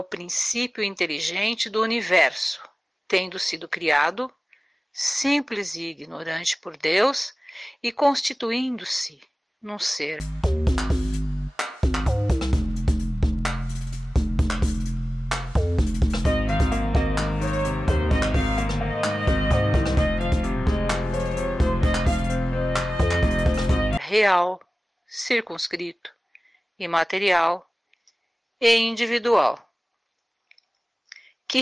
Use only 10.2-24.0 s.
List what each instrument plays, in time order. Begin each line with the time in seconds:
Already playing: 808-style bass G#1
10.20 closed hi-hat
10.44 808-style bass D#2, kick, closed hi-hat
10.67 808-style bass G#1, kick, closed hi-hat
10.78 clap
10.90 808-style bass G#1, kick, open hi-hat
11.13 closed hi-hat
11.25 808-style bass G1
11.60 clap, closed hi-hat
11.83 808-style bass G#1, kick, closed hi-hat
11.95 clap
12.06 808-style bass G#2, kick, closed hi-hat
12.30 808-style bass C2, kick, closed hi-hat
12.41 cross-stick
12.53 808-style bass F1, kick, closed hi-hat
12.76 closed hi-hat
12.88 808-style bass F1, kick, closed hi-hat
12.99 closed hi-hat
13.11 808-style bass D#1
13.23 808-style bass F1, kick
13.46 clap, closed hi-hat
13.69 closed hi-hat
13.75 closed hi-hat
13.81 closed hi-hat
13.87 closed hi-hat
13.92 closed hi-hat
14.16 808-style bass F1, kick, closed hi-hat
14.39 808-style bass F1, kick, closed hi-hat
14.50 clap
14.62 808-style bass F1, kick, closed hi-hat, open hi-hat
14.68 closed hi-hat
14.74 closed hi-hat
14.80 closed hi-hat
14.85 closed hi-hat
15.32 clap, closed hi-hat
15.55 808-style bass F2, kick, closed hi-hat
15.79 808-style bass F1, kick, closed hi-hat
15.86 closed hi-hat
15.94 closed hi-hat
16.02 808-style bass F1, kick, closed hi-hat
16.10 cross-stick, closed hi-hat
16.17 closed hi-hat
16.25 808-style bass G#1, grand piano G#2, violin section D#5, kick, closed hi-hat
16.48 grand piano D#3, violin section F5, closed hi-hat
16.60 808-style bass G#1, kick, closed hi-hat
16.72 grand piano A#3, closed hi-hat
16.94 808-style bass G#1, grand piano A#3, violin section D#5, kick
17.18 grand piano G#2, clap, closed hi-hat
17.41 grand piano D#3, violin section C#5, closed hi-hat
17.47 closed hi-hat
17.53 closed hi-hat
17.59 closed hi-hat
17.64 grand piano C3, closed hi-hat
17.88 808-style bass D#2, grand piano D#3, violin section C5, kick, closed hi-hat
18.11 808-style bass G#1, grand piano G#2, violin section D#5, kick, closed hi-hat
18.23 clap
18.34 808-style bass G#1, grand piano D#3, violin section F5, kick, open hi-hat
18.58 grand piano A#3, closed hi-hat
18.69 808-style bass G1, cross-stick
18.81 grand piano A#3, violin section D#5
19.04 grand piano G#2, clap, closed hi-hat
19.27 808-style bass G#1, grand piano D#3, kick, closed hi-hat
19.51 808-style bass G#2, grand piano C3, kick, closed hi-hat
19.74 808-style bass C2, grand piano D#3, kick, closed hi-hat
19.86 cross-stick
19.97 808-style bass F1, grand piano F2, violin section D#5, kick, closed hi-hat
20.20 grand piano F3, violin section F5, closed hi-hat
20.32 808-style bass F1, kick, closed hi-hat
20.44 grand piano C3, closed hi-hat
20.55 808-style bass D#1
20.67 808-style bass F1, grand piano G#3, violin section D#5, kick
20.90 grand piano F2, clap, closed hi-hat
21.13 grand piano F3, violin section C#5, closed hi-hat
21.19 closed hi-hat
21.25 closed hi-hat
21.31 closed hi-hat
21.37 grand piano C3, closed hi-hat
21.60 808-style bass F1, grand piano F3, violin section C5, kick, closed hi-hat
21.83 808-style bass F1, grand piano F2, violin section D#5, kick, closed hi-hat
21.95 clap
22.06 808-style bass F1, grand piano F3, violin section F5, kick, closed hi-hat, open hi-hat
22.12 closed hi-hat
22.24 closed hi-hat
22.29 grand piano C4, closed hi-hat
22.53 grand piano C4, violin section D#5
22.76 grand piano F2, clap, closed hi-hat
22.99 808-style bass F2, grand piano F3, kick, closed hi-hat
23.11 clap
23.22 808-style bass F1, grand piano C3, kick, closed hi-hat
23.30 closed hi-hat
23.38 closed hi-hat
23.46 808-style bass F1, grand piano F3, kick, closed hi-hat
23.54 cross-stick, closed hi-hat
23.62 closed hi-hat
23.69 808-style bass G#1, grand piano G#2, violin section D#5, kick, closed hi-hat
23.93 grand piano D#3, violin section F5, closed hi-hat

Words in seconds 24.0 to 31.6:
real, circunscrito, imaterial e individual que